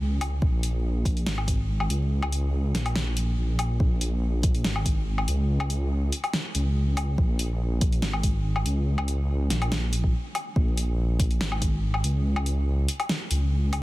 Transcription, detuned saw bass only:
Already playing: C#2
0.42 A#1
1.26 G#1
1.90 C#2
2.74 A#1
3.37 A#1
3.80 A#1
4.64 G#1
5.28 C#2
6.55 C#2
7.18 A#1
8.03 G#1
8.66 C#2
9.51 A#1
10.56 A#1
11.41 G#1
12.04 C#2
13.31 C#2

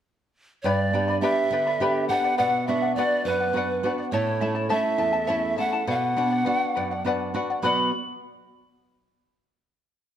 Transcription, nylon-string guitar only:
0.64 G2
0.93 B3 D4 G4
1.21 B3 D4 G4
1.51 D3
1.80 B3 D4 G4
2.09 B3 D4 G4
2.40 B2
2.68 B3 D4 F#4
2.96 B3 D4 F#4
3.25 F#2
3.53 B3 D4 F#4
3.83 B3 D4 F#4
4.12 A2
4.41 A3 C#4 E4
4.70 A3 C#4 E4
4.98 E2
5.29 A3 C#4 E4
5.58 A3 C#4 E4
5.87 B2
6.17 B3 D4 F#4
6.46 B3 D4 F#4
6.77 F#2
7.05 B3 D4 F#4
7.34 B3 D4 F#4
7.62 B2 F#3 B3 F#4 D5 F#5

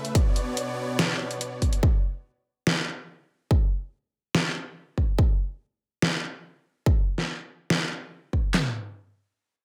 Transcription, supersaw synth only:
Already playing: C#3 A3 B4 E5
0.15 B2 B3 C#5 D5

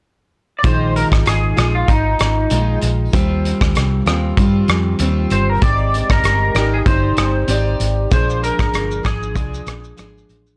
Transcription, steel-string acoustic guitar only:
0.63 A#2 D#3 G#3 D#4 F4
1.57 G#3 D#4 F4
1.88 D#3 G#3 D#4 F4
2.50 D#3 G#3 D#4 F4
3.12 D#3 G3 C4 F4
4.06 G3 C4 F4
4.37 D#3 G3 C4 F4
5.00 D#3 G3 C4 F4
5.62 G#3 C4 D#4 G4 D5
6.55 D#4 G4 D5
6.86 C4 D#4 G4 D5
7.48 C4 D#4 G4 D5
8.11 A#2 F3 G#3 D4 G#4
9.03 G#3 D4 G#4
9.34 F3 G#3 D4 G#4
9.97 F3 G#3 D4 G#4

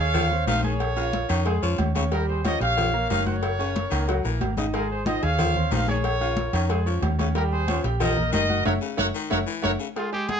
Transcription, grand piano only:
Already playing: G#4
0.00 G#5 G#6
0.31 C4 C5 C6
0.64 G#4 G#5 G#6
0.97 F4 F5 F6
1.29 C#4 C#5 C#6
1.46 G#3 G#4 G#5
1.62 C#4 C#5 C#6
1.96 C#4 C#5 C#6
2.12 G3 G4 G5
2.45 C#4 C#5 C#6
2.60 G4 G5 G6
2.93 A#3 A#4 A#5
3.26 F#4 F#5 F#6
3.59 C#4 C#5 C#6
3.92 A#3 A#4 A#5
4.09 F#3 F#4 F#5
4.25 A#3 A#4 A#5
4.58 D#4 D#5 D#6
4.74 G#3 G#4 G#5
5.07 D#4 D#5 D#6
5.22 G#4 G#5 G#6
5.56 C4 C5 C6
5.88 G#4 G#5 G#6
6.21 F4 F5 F6
6.54 C#4 C#5 C#6
6.69 G#3 G#4 G#5
6.86 C#4 C#5 C#6
7.19 C#4 C#5 C#6
7.35 G3 G4 G5
7.69 C#4 C#5 C#6
7.84 G4 G5 G6
8.17 A#3 A#4 A#5
8.49 F#4 F#5 F#6
8.66 C#5 E5 F#5
8.97 C#5 E5 F#5
9.30 C#5 E5 F#5
9.62 C#5 E5 F#5
9.96 G#3 G#4 G#5
10.12 G#3 G#4 G#5

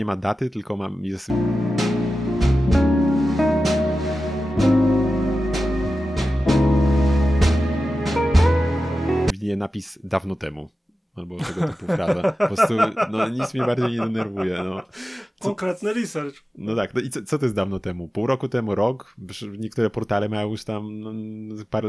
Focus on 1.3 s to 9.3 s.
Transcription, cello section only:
Already playing: F3 G#3 A#3 D4
2.71 D#3 F#3 A3 C#4 F#4
4.57 F#3 G#3 C4 D#5
6.47 B2 C#3 C#4 G#4 D#5
8.33 E4

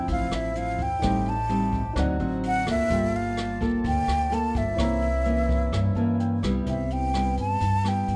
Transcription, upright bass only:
0.08 A1
0.32 A1
0.79 E2
1.02 A1
1.96 D2
2.20 A1
2.67 D2
2.90 G1
3.85 D2
4.08 D2
4.55 G1
4.78 C2
5.73 G2
5.95 G2
6.43 C2
6.67 C2
7.37 G2
7.61 G2
8.08 G2

